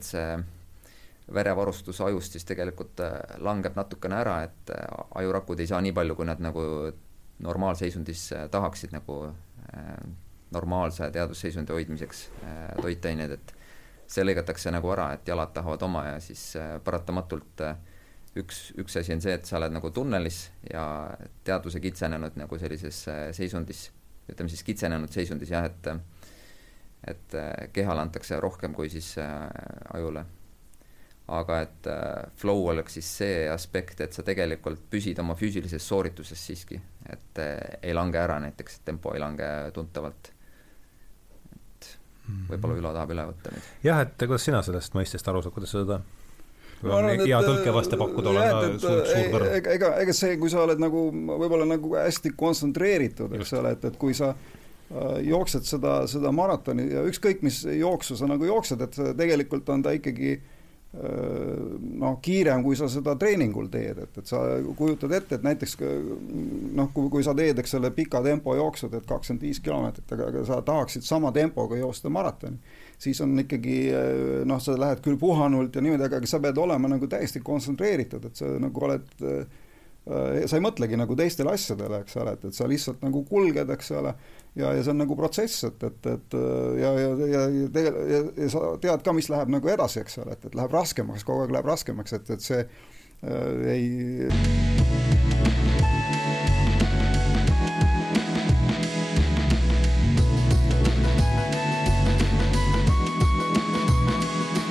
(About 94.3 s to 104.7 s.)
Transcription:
Already playing: F#1 E3 G#3 D4 E4 G#4 B4
94.31 snare
94.44 ride
94.77 B1 D3 A3 B3 C#4 E4 A4 C#5 E5, kick, ride
95.12 kick, ride
95.31 D3 A3 C#4 F#4, ride
95.45 snare, ride
95.66 snare
95.79 A1 A5, kick, ride
96.13 ride
96.47 F#1, ride
96.67 snare
96.80 D3 A3 C#4 F#4 F#5, snare, ride
97.00 snare
97.14 ride
97.35 snare
97.47 E3 G#3 D4 E4 F#4 G#4 G#5, kick, ride
97.67 ride
97.81 kick, ride
97.99 E3 G#3 D4
98.05 B4
98.15 F#5, snare, ride
98.35 snare
98.49 B1, kick, ride
98.69 snare
98.83 ride
99.16 D2, snare, ride
99.37 snare
99.50 B1, snare, ride
99.70 snare
99.84 ride
100.02 F#1
100.17 B1 D3 A3 B3 C#4 E4 A4 C#5 E5, kick, ride, tambourine
100.37 B3, tambourine
100.51 F#4, kick, ride, tambourine
100.70 D3 A3 C#4 F#4 B4, ride, tambourine
100.84 A3, snare, ride, tambourine
101.03 B4, snare, tambourine
101.18 A1 B3 G#5, kick, ride, tambourine
101.37 B4, tambourine
101.52 B3 A5, ride, tambourine
101.71 B3, tambourine
101.86 F#1 F#4, ride, tambourine
102.05 B4, snare, tambourine
102.18 D3 A3 C#4 F#4, snare, ride, tambourine
102.39 B4, snare, tambourine
102.53 B3 B5, ride, tambourine
102.72 B4, snare, tambourine
102.87 E3 G#3 B3 D4 E4 F#4 G#4 C#6, kick, ride, tambourine
103.06 B3, ride, tambourine
103.20 F#4, kick, ride, tambourine
103.38 E3 G#3 D4 B4, tambourine
103.43 B4
103.54 G#3, snare, ride, tambourine
103.73 B4, snare, tambourine
103.88 B1 B3, kick, ride, tambourine
104.07 B4, snare, tambourine
104.20 B3, ride, tambourine
104.40 B3, tambourine
104.55 F#4, snare, ride, tambourine

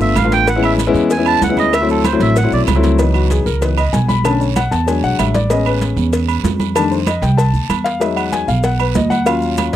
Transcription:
Already playing: A3 B3 D4 F4
0.00 G1 E5, high conga, maracas
0.15 A1 F5, cowbell, high conga, low agogo, short guiro, claves, maracas
0.24 A3 B3 D4 F4
0.32 G5, cowbell, short guiro, maracas
0.47 F#5, cowbell, high conga, low agogo, long guiro, maracas
0.56 G#3 B3 C#4 E4
0.63 E5, high conga, low agogo, claves, maracas
0.78 cowbell, high conga, low agogo, short guiro, maracas
0.87 G#3 B3 C#4 E4
0.94 E2, high conga, short guiro, maracas
1.10 G#5, cowbell, high conga, low agogo, long guiro, maracas
1.17 G#3 B3 C#4 E4
1.26 A5, high conga, low agogo, claves, maracas
1.41 D2 F#5, cowbell, high conga, low timbale, short guiro, maracas
1.49 G#3 B3 C#4 E4
1.57 D#5, high conga, low agogo, short guiro, maracas
1.73 E5, cowbell, high conga, low agogo, long guiro, claves, maracas
1.81 F#3 A3 C4 E4
1.89 A4, high conga, maracas
2.04 C5, cowbell, high conga, low agogo, short guiro, claves, maracas
2.13 F#3 A3 C4 E4
2.20 A1 E5, cowbell, high conga, short guiro, maracas
2.36 F#5, cowbell, high conga, low agogo, long guiro, maracas
2.43 F#3 A3 C4 E4
2.51 B1 D5, high conga, maracas
2.67 C#2, cowbell, high conga, low timbale, low agogo, short guiro, claves, maracas
2.75 F#3 A3 C4 E4
2.83 cowbell, high conga, short guiro, maracas
2.98 E3 F#3 B3 D#4, cowbell, high conga, low agogo, long guiro, maracas
3.14 F#4, high conga, low agogo, claves, maracas
3.30 G#4, cowbell, high conga, low agogo, short guiro, maracas
3.46 C#2 A#4, high conga, short guiro, maracas
3.61 E3 F#3 B3 D#4 B4, cowbell, high conga, low agogo, long guiro, maracas
3.77 D#5, high conga, low agogo, claves, maracas
3.93 B1 G#5, cowbell, high conga, short guiro, maracas
4.09 B5, high conga, low agogo, short guiro, maracas
4.24 D3 A3 C#4 A5, cowbell, high conga, low agogo, long guiro, claves, maracas
4.40 C#5, high conga, maracas
4.56 F#5, cowbell, high conga, low agogo, short guiro, claves, maracas
4.71 E2 A5, cowbell, high conga, short guiro, maracas
4.86 F#3 G#3 D4 G#5, cowbell, high conga, low agogo, long guiro, maracas
5.03 B1 F#5, high conga, maracas
5.18 A1 E5, cowbell, high conga, low agogo, short guiro, claves, maracas
5.34 D5, cowbell, high conga, short guiro, maracas
5.50 G#3 B3 C#4 D#5, cowbell, high conga, low agogo, long guiro, maracas
5.66 B4, high conga, low agogo, claves, maracas
5.81 cowbell, high conga, low agogo, short guiro, maracas
5.96 E2, high conga, short guiro, maracas
6.12 cowbell, high conga, low agogo, long guiro, maracas
6.28 high conga, low agogo, claves, maracas
6.44 F2, cowbell, high conga, low timbale, short guiro, maracas
6.60 high conga, low agogo, short guiro, maracas
6.75 D#3 G3 A3 D4 A5, cowbell, high conga, low agogo, long guiro, claves, maracas
6.91 C5, high conga, maracas
7.07 D#5, cowbell, high conga, low agogo, short guiro, claves, maracas
7.22 C2 G5, cowbell, high conga, short guiro, maracas
7.37 A5, cowbell, high conga, low agogo, long guiro, maracas
7.53 D2, high conga, maracas
7.69 E2, cowbell, high conga, low agogo, short guiro, claves, maracas
7.84 F5, cowbell, short guiro, maracas
8.00 F#3 G#3 D#4 E5, cowbell, high conga, low agogo, long guiro, maracas
8.16 F#5, high conga, low agogo, claves, maracas
8.32 G#5, cowbell, high conga, low agogo, short guiro, maracas
8.48 B1 F5, high conga, short guiro, maracas
8.63 F#5, cowbell, high conga, low agogo, long guiro, maracas
8.79 B4, high conga, low agogo, claves, maracas
8.95 D#2 D#5, cowbell, high conga, low timbale, short guiro, maracas
9.10 F#5, high conga, low agogo, short guiro, maracas
9.25 F#3 C#4 F4 F5, cowbell, high conga, low agogo, long guiro, claves, maracas
9.42 high conga, maracas
9.57 cowbell, high conga, low agogo, short guiro, claves, maracas

